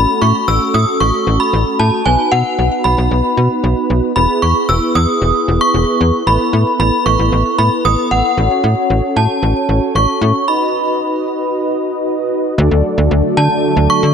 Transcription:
Already playing: A3 C#4 F#4 A4 B5
0.22 A2 C#6
0.48 A1 E6
0.74 A2 D#6
1.00 A1 C#6
1.27 A1
1.40 B5
1.53 A1
1.79 A2 A5
2.05 B1 B3 D#4 F#4 B4 G#5
2.32 B2 F#5
2.58 B1
2.84 B1 B5
2.98 B1
3.11 B1
3.37 B2
3.64 B1
3.90 B1
4.16 E1 B3 E4 G#4 B4 B5
4.42 E2 C#6
4.69 E1 E6
4.95 E2 D#6
5.22 E1
5.48 E1
5.61 C#6
5.74 E1
6.01 E2
6.27 A1 B3 E4 A4 B4 B5
6.53 A2
6.79 A1 B5
7.06 A1 C#6
7.19 A1
7.32 A1
7.58 A2 B5
7.85 A1 D#6
8.11 A1 F#5
8.37 A1 C#4 F#4 A4 C#5
8.64 A2
8.90 A1
9.16 A2 A5
9.42 A1
9.69 A1
9.95 A1 C#6
10.21 A2
10.48 D#4 F#4 B4 D#5 B5
12.58 D2 D3 F#3 A3 D4 F#4 A4 D5
12.71 D2
12.98 D2
13.11 D2
13.37 D3 A5
13.76 D2
13.90 C#6
14.03 D3

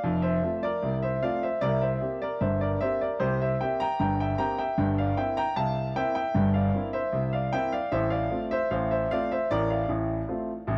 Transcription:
Already playing: D5 F5
0.04 F1 F2
0.22 C5 E5
0.43 A3 C4 F4
0.63 A#4 D5
0.83 C2 C3
1.02 C5 E5
1.22 A3 C4 F4 D5 F5
1.43 C5 E5
1.61 C2 C3 A#4 D5
1.82 C5 E5
2.01 A#3 C4 G4
2.22 A#4 D5
2.41 G1 G2 C5 E5
2.61 A#4 D5
2.81 A#3 C4 G4 C5 E5
3.01 A#4 D5
3.20 C2 C3 G4 C5
3.41 C5 E5
3.61 A#3 C4 G4 E5 G5
3.80 G5 A#5
4.00 G1 G2 G5 A#5
4.20 E5 G5
4.38 A#3 C4 G4 G5 A#5
4.58 E5 G5
4.78 G1 G2
4.98 D5 F5
5.17 A#3 C4 E4 E5 G5
5.37 G5 A#5
5.56 C2 C3 F5 A5
5.96 A#3 C4 E4 E5 G5
6.15 E5 G5
6.35 G1 G2
6.54 D5 F5
6.74 A#3 C4 E4
6.93 C5 E5
7.13 C2 C3
7.33 D5 F5
7.53 A#3 C4 E4 E5 G5
7.72 D5 F5
7.92 A1 A2 C5 E5
8.10 D5 F5
8.31 A3 C4 F4
8.51 C5 E5
8.71 A1 A2 C5 F5
8.91 C5 E5
9.11 A3 C4 F4 D5 F5
9.32 C5 E5
9.51 A1 A2 A#4 D5
9.70 D5 F5
9.89 A1 A2
10.29 A3 C4 F4
10.67 A1 A2

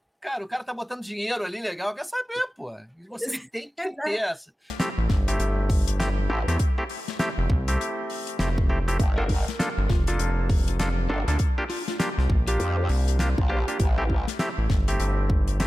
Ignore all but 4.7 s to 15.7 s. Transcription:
4.80 A3 C4 E4 G4, snare, closed hi-hat
4.98 A1
5.09 G1, kick, snare
5.28 A3 C4 E4 G4, closed hi-hat
5.40 G1, closed hi-hat
5.70 kick, open hi-hat
5.88 closed hi-hat
6.00 A3 C4 E4 G4, snare, closed hi-hat
6.30 A1 A3 C4 E4 G4
6.48 E2 A3 C4 E4 G4, snare, closed hi-hat
6.59 kick, closed hi-hat
6.78 A3 C4 E4 G4
6.89 open hi-hat
7.08 snare, closed hi-hat
7.19 A3 C4 E4 G4, snare, closed hi-hat
7.38 F1
7.50 C2, kick
7.68 A3 C4 E4 G4, closed hi-hat
7.81 closed hi-hat
8.10 open hi-hat
8.27 closed hi-hat
8.39 F1 A3 C4 E4 G4, snare, closed hi-hat
8.58 kick
8.69 A3 C4 E4 G4
8.88 A3 C4 E4 G4, closed hi-hat
9.00 G1, kick, closed hi-hat
9.18 A#3 D4 F4 A4 A#4
9.29 kick, open hi-hat
9.48 snare, closed hi-hat
9.59 A#3 D4 F4 A4, snare, closed hi-hat
9.78 G1
9.89 F1 F4, kick, snare
10.07 A#3 D4 F4 A4, closed hi-hat
10.19 F1, closed hi-hat
10.49 kick, open hi-hat
10.68 closed hi-hat
10.79 A#3 D4 F4 A4, snare, closed hi-hat
11.09 G1 A#3 D4 F4 A4
11.28 D2 A#3 D4 F4 A4, snare, closed hi-hat
11.39 kick, closed hi-hat
11.58 A#3 D4 F4 G4
11.70 F4, open hi-hat
11.88 F4, snare, closed hi-hat
11.99 A#3 D4 F4 G4, snare, closed hi-hat
12.18 C2, snare
12.30 A#1, kick
12.47 A#3 D4 F4 G4, closed hi-hat
12.60 F2, closed hi-hat
12.89 C2, open hi-hat
13.08 closed hi-hat
13.19 A#3 D4 F4 G4, snare, closed hi-hat
13.38 A#1, kick
13.49 A#3 D4 F4 G4
13.68 A#3 D4 F4 G4, closed hi-hat
13.80 A1, kick, closed hi-hat
13.98 A3 C4 E4 G4
14.10 kick
14.28 snare, closed hi-hat
14.39 A3 C4 E4 G4, snare, closed hi-hat
14.58 A1
14.70 G1, kick, snare
14.88 A3 C4 E4 G4, closed hi-hat
15.00 G1, closed hi-hat
15.30 kick
15.48 closed hi-hat
15.60 A3 C4 E4 G4, snare, closed hi-hat

